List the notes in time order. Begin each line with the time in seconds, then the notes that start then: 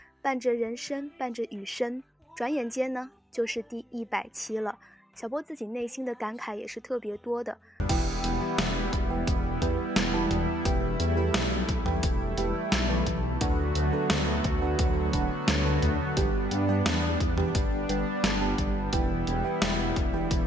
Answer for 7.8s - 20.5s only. Already playing: G3
7.89 E1 E3 B3 E4 G4 B4 G5, kick, closed hi-hat, crash
8.23 E1, closed hi-hat
8.41 E3 E4 G4 B4 G5
8.58 E1, snare, closed hi-hat
8.93 E1, kick, closed hi-hat
9.10 E3 E4 G4 B4 G5
9.27 E1, kick, closed hi-hat
9.62 E2 E3 E4 G4 B4 G5, kick, closed hi-hat
9.96 E1, snare, closed hi-hat
10.14 E3 E4 G4 B4 A5
10.31 E1, closed hi-hat, mid tom
10.65 E1 E3 A3 E4 G4 B4 G5, kick, closed hi-hat
11.00 E2, closed hi-hat
11.17 E3 E4 G4 B4 G5
11.34 B1, snare, closed hi-hat
11.69 B1, kick, closed hi-hat
11.86 E3 E4 G4 B4 G5, mid tom
12.03 E1, kick, closed hi-hat
12.38 E1 E3 E4 G4 B4 G5, closed hi-hat
12.72 B1, snare, closed hi-hat
12.89 E3 E4 G4 B4 A5
13.07 B1, kick, closed hi-hat
13.41 D2 D3 F#3 B3 D4 F#4 A4 B4 F#5, kick, closed hi-hat
13.75 D2, closed hi-hat
13.93 D3 D4 A4 B4 F#5
14.10 D2, snare, closed hi-hat
14.44 D2, kick, closed hi-hat
14.62 D3 D4 A4 B4 F#5
14.79 D2, kick, closed hi-hat
15.13 D1 D3 D4 A4 B4 F#5, kick, closed hi-hat
15.48 D2, snare, closed hi-hat
15.65 D3 D4 A4 B4 A5
15.82 D2, closed hi-hat, mid tom
16.17 G1 G3 D4 G4 B4 G5, kick, closed hi-hat
16.51 G2, closed hi-hat
16.69 G3 D4 G4 B4 G5
16.86 E2, snare, closed hi-hat
17.20 E2, kick, closed hi-hat
17.38 G3 D4 G4 B4 G5, mid tom
17.55 G1, kick, closed hi-hat
17.89 G1 G3 D4 G4 B4 G5, closed hi-hat
18.24 G1, snare, closed hi-hat
18.41 G3 D4 G4 B4 A5
18.58 G1, kick, closed hi-hat
18.93 E1 E3 B3 E4 G4 B4 G5, kick, closed hi-hat
19.27 E1, closed hi-hat
19.45 E3 E4 G4 B4 G5
19.62 E1, snare, closed hi-hat
19.96 E1, kick, closed hi-hat
20.14 E3 E4 G4 B4 G5
20.31 E1, kick, closed hi-hat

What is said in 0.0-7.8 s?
伴着人声，伴着雨声。转眼间呢，就是第一百期了。小波自己内心的感慨也是特别多的，